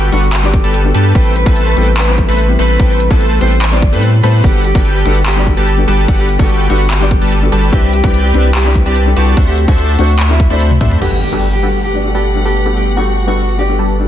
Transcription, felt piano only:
0.11 G3 B3 D4 F#4 A4
0.43 G3 B3 D4 F#4 D5
0.53 G3 B3 D4 F#4 A4
0.84 G3 B3 D4 F#4 A4
1.14 G3 B3 C4 E4 A4
1.45 G3 B3 C4 E4 A4
1.76 G3 B3 C4 E4 A4
2.07 G3 B3 C4 E4 C5
2.17 G3 B3 C4 E4 A4
2.48 G3 B3 C4 E4 G4
2.79 G3 B3 C4 E4 A4
3.10 G3 B3 C4 E4 A4
3.40 G3 B3 C4 E4 A4
3.71 G3 B3 C4 E4 C5
3.92 G3 B3 C4 E4 B4
4.22 G3 B3 C4 E4 C5
4.43 G3 B3 D4 F#4 A4
4.74 G3 B3 D4 F#4 A4
5.05 G3 B3 D4 F#4 A4
5.36 G3 B3 D4 F#4 D5
5.46 G3 B3 D4 F#4 A4
5.77 G3 B3 D4 F#4 A4
6.07 G3 B3 D4 F#4 A4
6.38 G3 B3 D4 F#4 A4
6.69 G3 B3 D4 F#4 A4
7.00 G3 B3 D4 F#4 D5
7.10 G3 B3 D4 F#4 A4
7.41 G3 B3 D4 F#4 A4
7.72 G3 C4 D4 E4 B4
8.03 G3 C4 D4 E4 B4
8.33 G3 C4 D4 E4 B4
8.64 G3 C4 D4 E4 D5
8.74 G3 C4 D4 E4 B4
9.05 G3 C4 D4 E4 A4
9.36 A3 C4 D4 F#4 C5
9.67 A3 C4 D4 F#4 C5
9.98 A3 C4 D4 F#4 C5
10.29 A3 C4 D4 F#4 E5
10.49 A3 C4 D4 F#4 D5
10.80 A3 C4 D4 F#4 E5
11.01 G3 B3 D4 F#4 A4
11.32 G3 B3 D4 F#4 A4
11.62 G3 B3 D4 F#4 A4
11.93 G3 B3 D4 F#4 D5
12.03 G3 B3 D4 F#4 A4
12.34 G3 B3 D4 F#4 A4
12.65 G3 B3 D4 F#4 A4
12.96 G3 B3 D4 F#4 A4
13.26 G3 B3 D4 F#4 A4
13.57 G3 B3 D4 F#4 D5
13.68 G3 B3 D4 F#4 A4
13.99 G3 B3 D4 F#4 A4

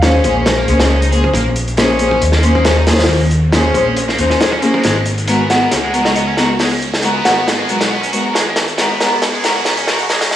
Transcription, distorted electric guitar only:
0.02 C#4
0.58 A#3
0.68 C#4
0.80 A#3
0.90 C#4
1.02 D#4
1.12 G#4
1.34 A#3
1.78 C#4
2.33 A#3
2.44 C#4
2.55 A#3
2.66 C#4
2.78 D#4
2.88 G#4
3.10 A#3
3.53 C#4
4.09 A#3
4.19 D#4
4.30 C#4
4.41 G#3
4.52 C#4
4.63 A#3
4.84 G#3
5.28 B3
5.84 G#3
5.94 B3
6.05 F#3
6.16 B3
6.28 C#4
6.38 F#4
6.60 G#3
7.04 B3
7.59 G#3
7.69 B3
7.81 F#3
7.91 B3
8.02 C#4
8.13 F#4
8.35 G#3
8.78 B3
9.34 G#3
9.44 B3
9.56 F#3
9.66 B3
9.77 C#4
9.88 F#4
10.10 G#3

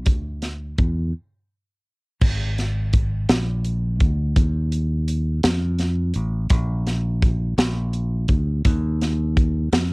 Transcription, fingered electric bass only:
0.07 D2
0.79 E2
2.22 G#1
3.29 A#1
4.01 D2
4.37 D#2
5.44 F2
6.16 A1
6.51 A#1
7.58 A#1
8.29 D2
8.65 D#2
9.72 F2

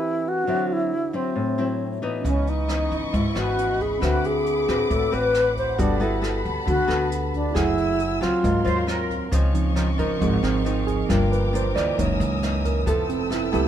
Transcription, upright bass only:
2.25 C#2
2.92 G#1
3.14 G#1
3.36 G#1
4.02 D2
4.69 A1
4.90 A1
5.13 A1
5.79 G1
6.45 D2
6.68 D2
6.89 D2
7.56 F#1
8.22 C#2
8.44 G#1
8.66 D#2
9.32 C#2
9.99 G#1
10.21 G#1
10.43 G#1
11.10 G1
11.76 D2
11.99 F#1
12.20 C#2
12.87 F1
13.54 C2

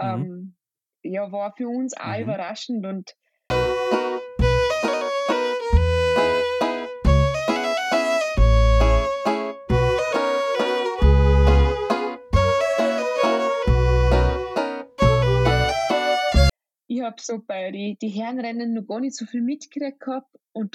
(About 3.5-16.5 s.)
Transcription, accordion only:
Already playing: F#4
9.70 F#4
9.98 B4
10.11 A#4
10.54 F#4
10.84 F#4
10.99 G#4
12.34 A#4
12.61 C#5
12.99 B4
13.17 A#4 B4
13.44 A#4
13.65 F#4
15.01 A4
15.26 G4
15.48 D5
15.71 E5
15.93 D5
16.35 C#5

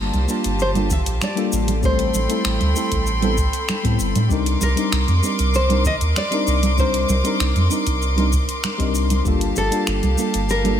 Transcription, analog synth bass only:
0.00 G1
0.14 C2
0.45 G1
1.07 A#1
1.53 A1
2.15 A1
2.45 A1
2.61 D2
2.92 A1
3.85 A2
4.00 G1
4.16 A2
4.31 C2
4.62 C2
4.92 C2
5.08 F2
5.39 C2
6.01 D#2
6.47 C2
7.09 C2
7.40 C2
7.56 F2
7.87 C2
8.80 C2
9.26 G1
9.57 G1
9.88 G1
10.04 C2
10.35 G1

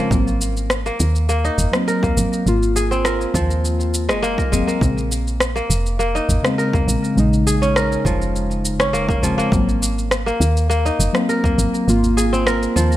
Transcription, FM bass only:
0.11 G#1
1.00 D#2
1.58 F#1
2.17 G#1
2.46 G#1
3.34 D#2
4.09 F#1
4.38 C2
4.52 F#1
4.81 A#1
5.70 F1
6.29 G#1
6.88 A#1
7.17 A#1
8.05 F1
8.79 G#1
8.93 F1
9.52 G#1
10.40 D#2
10.99 F#1
11.58 G#1
11.88 G#1
12.76 D#2

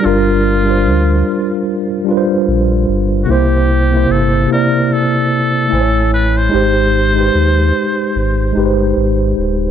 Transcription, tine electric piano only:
Already playing: D4 F4 A#4
0.00 G3 D4
0.05 F4 A#4
0.64 G3 D4
0.68 F4 C5
2.04 G3 D4
2.09 F4 B4
2.17 C5
3.25 C3 A#3
3.29 E4 C5
3.90 C3 A#3
3.95 E4 C5
4.47 C3 A#3
4.52 E4 D5
5.68 A3 E4
5.72 C5 G#5
5.81 C#5
6.49 G#3 D#4
6.54 G4 C5
7.13 G#3 D#4
7.18 G4 B4
7.26 C5
8.53 G#3 D#4
8.57 G4 B4
8.66 C5

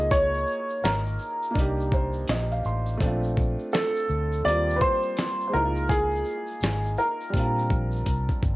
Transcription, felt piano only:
Already playing: A#3 D#4 F4 G#4
1.51 A#3 D4
1.57 D#4 G4
1.93 C5
2.30 D#5
2.52 F5
2.66 C6
2.97 A3 C4
3.03 D4 F4
4.44 G3 A#3 C4
4.49 F4
5.50 G#3 A#3
5.55 D#4 E4
5.65 F4
7.30 G3 C4
7.36 D4 F4

